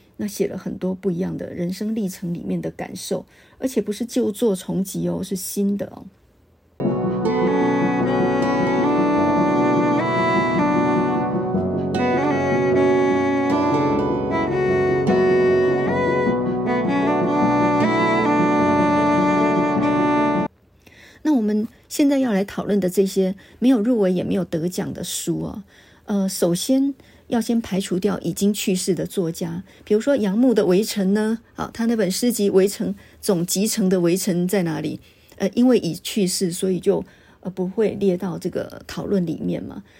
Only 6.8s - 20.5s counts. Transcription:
Already playing: B3 C#5
6.85 B1 B2 D3 A3 F#4
7.04 F#3
7.23 B2 A4
7.29 B3
7.42 F#3
7.47 C#4
7.61 B2
7.81 F#3
8.00 B1 B2
8.06 C#4
8.20 F#3
8.39 B2 E4
8.59 F#3
8.67 A4
8.78 B2
8.84 D4
8.98 F#3
9.17 F#1 F#2
9.38 F#3
9.56 B2
9.77 F#3
9.96 B2
10.01 E4
10.16 F#3
10.35 B1 B2
10.55 F#3 D4
10.75 B2
10.96 F#3
11.16 B2
11.33 F#3
11.53 F#1 F#2 B2 F#3
11.74 C#3
11.93 F#2 F#4
11.99 B3
12.13 C#3
12.17 C#4
12.23 D4
12.31 F#2 C#4
12.52 B2
12.72 F#1 F#2 C#4
13.11 F#2
13.50 F#2 D4 E4
13.70 C#3 A4
13.90 C#2
13.99 B4
14.10 C#3
14.29 F#2 E4
14.49 C#3 F#4
14.68 F#2
14.89 C#3
15.07 F#1 F#2 B3 F#4
15.28 C#3
15.48 F#2
15.67 C#3
15.86 F#2 B4
16.07 C#3
16.25 B1 B2 D3 A3 B3 F#4
16.46 F#3
16.65 A3 B3
16.85 F#3 C#4
17.02 A3
17.07 D4
17.21 F#3
17.26 D4
17.42 B1 B2
17.60 F#3
17.80 A3 D4
17.85 E4
18.00 F#3
18.19 A3
18.26 D4
18.39 F#3
18.59 F#1 F#2 C#5
18.79 F#3
18.98 A3
19.17 F#3
19.37 A3
19.57 F#3
19.76 B1 B2
19.80 D4
19.97 F#3
20.16 A3
20.35 F#3

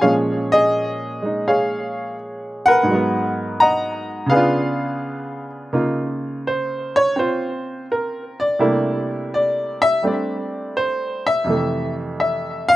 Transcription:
0.01 A#2 F3 G#3 C#4 G#4 C#5 F5
0.52 G#4 D#5
1.22 G#3 D#4
1.48 G#4 C#5 F5
2.66 A#4 B4 F#5
2.83 G#2 F#3
2.91 G#3 B3
3.60 D#5 F#5 A#5
4.26 C#3 B3 F5
4.31 D4 G#4 B4
4.37 F4
5.73 C#3 A#3 D#4 F4
6.47 C5
6.96 C#5
7.16 C4 F4 C5
7.92 A#4
8.40 D5
8.59 C3 G3 A3 A#3 D4 E4
9.34 D5
9.82 E5
10.03 G3 A3 C4 D4
10.07 D5
10.77 C5
11.27 E5
11.44 F2 C3 E3
11.49 A3
12.20 E5
12.69 F5

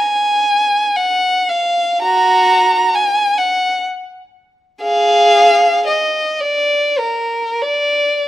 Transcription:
Already playing: G#5
0.96 F#5
1.49 F5
2.02 F#4 A#5
2.95 G#5
3.38 F#5
4.82 G#4 F5
5.88 D#5
6.41 D5
6.99 A#4
7.62 D5

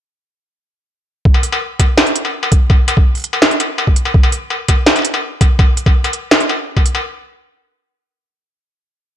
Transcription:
1.25 kick
1.34 struck metal
1.43 open hi-hat
1.52 struck metal
1.80 kick, closed hi-hat, struck metal
1.98 snare, struck metal
2.07 open hi-hat
2.16 closed hi-hat
2.25 struck metal
2.43 struck metal
2.52 kick, open hi-hat
2.70 kick, struck metal
2.88 open hi-hat, struck metal
2.97 kick
3.15 open hi-hat
3.17 open hi-hat
3.20 open hi-hat
3.22 closed hi-hat, open hi-hat
3.33 struck metal
3.42 snare
3.51 open hi-hat
3.60 closed hi-hat, struck metal
3.78 struck metal
3.87 kick
3.96 open hi-hat
4.05 struck metal
4.14 kick
4.23 struck metal
4.32 open hi-hat
4.50 struck metal
4.68 kick, closed hi-hat, struck metal
4.86 snare
4.96 open hi-hat, struck metal
4.99 struck metal
5.02 closed hi-hat, struck metal
5.14 struck metal
5.41 kick, open hi-hat, struck metal
5.59 kick, struck metal
5.77 open hi-hat
5.86 kick, struck metal
6.04 open hi-hat, struck metal
6.13 closed hi-hat
6.31 snare, struck metal
6.40 open hi-hat
6.49 struck metal
6.77 kick, struck metal
6.86 open hi-hat
6.95 struck metal

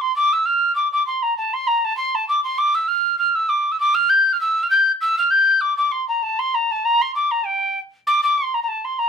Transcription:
0.01 C6
0.16 D6
0.33 E6
0.46 F6
0.75 D6
0.92 D6
1.07 C6
1.23 A#5
1.37 A5
1.54 C6
1.67 A#5
1.85 A5
1.97 C6
2.15 A5
2.29 D6
2.44 C6
2.58 D6
2.75 E6
2.88 F6
3.19 F6
3.35 E6
3.49 D6
3.72 E6
3.80 D6
3.95 F6
4.09 G6
4.33 F6
4.41 E6
4.63 F6
4.70 G6
5.01 E6
5.18 F6
5.30 G6
5.61 D6
5.77 D6
5.92 C6
6.08 A#5
6.23 A5
6.39 C6
6.54 A#5
6.71 A5
6.85 A#5
7.02 C6
7.15 D6
7.31 A#5
7.46 G5
8.07 D6
8.23 D6
8.38 C6
8.54 A#5
8.63 A#5
8.68 A5
8.85 C6
8.99 A#5

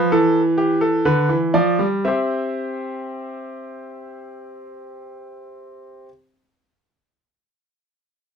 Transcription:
Already playing: F3 B4
0.12 E3 A4
0.58 G4
0.81 A4
1.05 D3 B4
1.29 E3
1.54 F3 D5
1.79 G3
2.05 C4 G4 C5 E5

